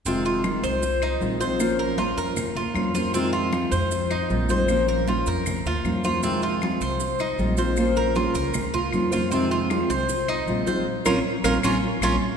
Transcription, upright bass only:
X:1
M:4/4
L:1/8
Q:1/4=156
K:Fm
V:1 name="Upright bass" clef=bass
F,,,3 C,,3 B,,,2- | B,,,3 F,,2 E,, F,,2- | F,,3 F,,3 B,,,2- | B,,,3 F,,2 E,, F,,2- |
F,,3 C,,3 B,,,2- | B,,,3 D,,3 F,,2- | F,,3 C,,3 B,,,2 | z B,,, z B,,, B,,, z B,,, z |]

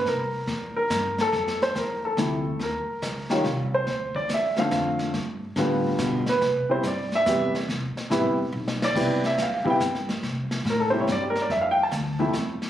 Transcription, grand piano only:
X:1
M:3/4
L:1/16
Q:"Swing" 1/4=142
K:C
V:1 name="Grand piano"
_B6 B4 A2- | A2 c2 _B2 A6 | _B6 z4 c2- | c2 d2 e2 f4 z2 |
z8 z2 B2- | B2 c2 d2 e4 z2 | z8 z2 d2- | d2 e2 f2 g4 z2 |
z4 _B A c _d =d G B d | e f g a4 z4 z |]
V:2 name="Grand piano"
z12 | z8 [C,F,A,E]2 z2 | z6 [_E,G,_DF]2 z4 | z6 [D,A,CF]6 |
z4 [D,G,B,F]6 z2 | z2 [C,G,B,E]2 z4 [C,G,B,G]2 z2 | z4 [C,G,B,E]2 z6 | [C,G,B,E]2 z4 [C,G,B,E]2 z4 |
z6 [C,G,_B,E]2 z4 | z6 [C,F,A,E]2 z4 |]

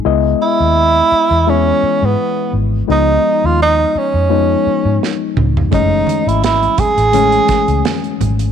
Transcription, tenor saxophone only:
X:1
M:4/4
L:1/16
Q:"Swing 16ths" 1/4=85
K:C#m
V:1 name="Tenor saxophone"
z2 E6 C3 B,3 z2 | D3 ^E D2 C8 z2 | D3 E E2 G8 z2 |]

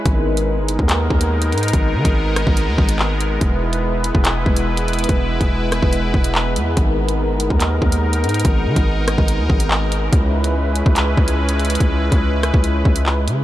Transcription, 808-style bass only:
X:1
M:4/4
L:1/16
Q:1/4=143
K:G#m
V:1 name="808-style bass" clef=bass
G,,,4- G,,, =G,,,2 D,,3 D,,4 ^G,,2 | G,,,2 D, G,,,4 G,,,2 D,, G,,,6 | E,,,6- E,,, E,,,3 E,,,6 | E,,,3 E,,,4 E,,,3 E,,,4 E,,2 |
G,,,4- G,,, =G,,,2 D,,3 D,,4 ^G,,2 | G,,,2 D, G,,,4 G,,,2 D,, G,,,6 | C,,6- C,, C,,3 C,,6 | C,,3 C,,4 C,,3 C,,4 C,2 |]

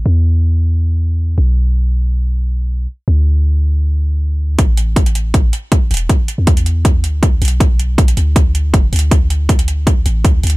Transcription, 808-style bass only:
X:1
M:4/4
L:1/16
Q:1/4=159
K:Dlyd
V:1 name="808-style bass" clef=bass
E,,12- E,,2 B,,,2- | B,,,12- B,,,2 z2 | D,,16 | A,,,8 A,,,2 z4 E,,,2 |
z3 E,,6- E,, D,,4 B,,,2- | B,,,6 D,,6 F,,,2 D,,2- | D,,8- D,,2 A,,,2 D,,2 D,,2 |]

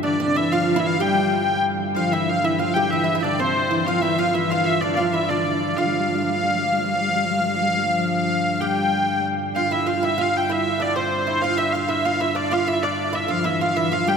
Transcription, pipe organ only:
X:1
M:6/8
L:1/8
Q:3/8=127
K:Ddor
V:1 name="Pipe organ" clef=bass
[G,,D,]6- | [G,,D,]6 | [G,,D,]6- | [G,,D,]6- |
[G,,D,]6- | [G,,D,]6 | [G,,D,]6- | [G,,D,]6- |
[G,,D,]6- | [G,,D,]6 | [G,,D,]6- | [G,,D,]6- |
[G,,D,]6- | [G,,D,]6 | [G,,D,]6 |]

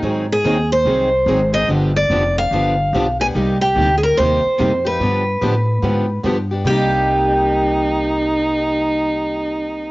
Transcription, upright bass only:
X:1
M:4/4
L:1/8
Q:"Swing" 1/4=145
K:Cm
V:1 name="Upright bass" clef=bass
A,,2 E,,2 C,,2 A,,,2 | G,,,2 F,,,2 G,,,2 =B,,,2 | C,,2 D,,2 E,, z F,,2 | G,,2 =A,,2 _A,,2 G,,2 |
C,,8- | C,,8 |]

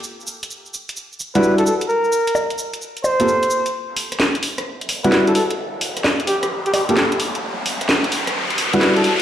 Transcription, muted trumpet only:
X:1
M:4/4
L:1/16
Q:"Swing 16ths" 1/4=130
K:Em
V:1 name="Muted trumpet"
z8 z3 B2 A A z | _B6 z4 c6 | z8 z3 B2 A A z | z6 G G z G G G G z3 |
z8 z3 B2 A A z |]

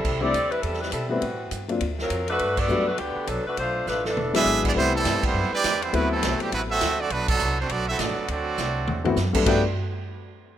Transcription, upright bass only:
X:1
M:4/4
L:1/8
Q:"Swing" 1/4=204
K:G
V:1 name="Upright bass" clef=bass
C,,2 D,,2 E,,2 B,,2 | A,,2 G,,2 D,,2 ^E,,2 | G,,2 F,,2 D,, z B,,, z | B,,,2 A,,,2 E,,,2 ^G,,,2 |
C,,2 G,, z F,, z E,,2 | D,,2 B,,, z A,,,2 D,,2 | B,,,2 C,,2 B,,,2 A,,, z | D,,2 C,,2 E,,2 F,,2 |
G,,, z6 z |]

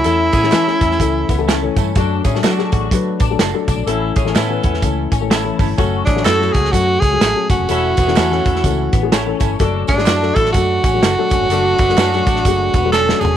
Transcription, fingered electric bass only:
X:1
M:4/4
L:1/16
Q:"Swing" 1/4=126
K:A
V:1 name="Fingered electric bass" clef=bass
E,,2 A,,2 E,2 E,,2 C,,2 C,,4 =G,,2 | F,,2 A,,2 F,2 A,,,2 F,2 A,,,2 F,,, z B,,, ^A,,, | A,,,2 A,,,2 A,,2 E,,2 C,,2 A,,,4 =G,,,2 | F,,,2 A,,,2 F,,2 C,,2 F,,2 C,,2 A,,, z F,,, =F,,, |
E,,,2 E,,,2 E,,2 E,,2 C,,2 A,,,4 =G,,,2 | F,,,2 G,,,2 F,,2 A,,,2 F,,2 A,,,2 F,,, z G,,, =G,,, | F,,,2 F,,,2 F,,2 A,,,2 F,,,2 E,,,4 =F,,,2 |]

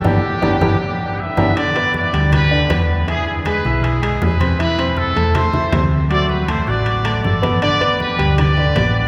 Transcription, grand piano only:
X:1
M:4/4
L:1/8
Q:1/4=158
K:G
V:1 name="Grand piano"
[B,DG] z [B,DG] [B,DG] z3 [B,DG] | [D,Dd] [B,Bb]2 [G,Gg]2 [D,Dd] [B,Bb]2 | [E,Ee]2 [^G,^G^g] [Eee']2 [G,Gg]2 [Ccc'] | [E,Ee] [Ccc']2 [A,Aa]2 [E,Ee] [Ccc']2 |
[F,Ff]2 [A,Aa] [Fff']2 [A,Aa]2 [B,Bb] | [D,Dd] [B,Bb]2 [G,Gg]2 [D,Dd] [B,Bb]2 |]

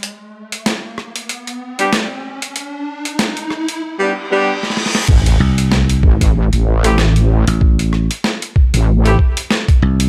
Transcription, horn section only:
X:1
M:4/4
L:1/16
Q:"Swing 16ths" 1/4=95
K:Am
V:1 name="Horn section"
z8 z3 [G,B,DG] z4 | z8 z [G,B,DG] z [G,B,DG] z4 | z8 z3 [A,CEG] z4 | z8 z [A,CEG] z6 |]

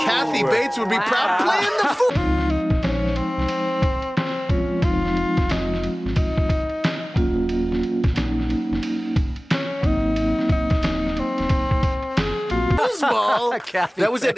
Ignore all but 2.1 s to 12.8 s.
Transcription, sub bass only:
X:1
M:4/4
L:1/16
Q:"Swing 16ths" 1/4=90
K:Db
V:1 name="Sub bass" clef=bass
D,,3 B,,,4 C,, z8 | F,,,3 F,,,4 A,,, z6 E,,,2- | E,,,3 B,,,4 G,,, z6 A,,,2- | A,,,2 z E,,,4 E,,, z4 G,,, z B,,, C,, |]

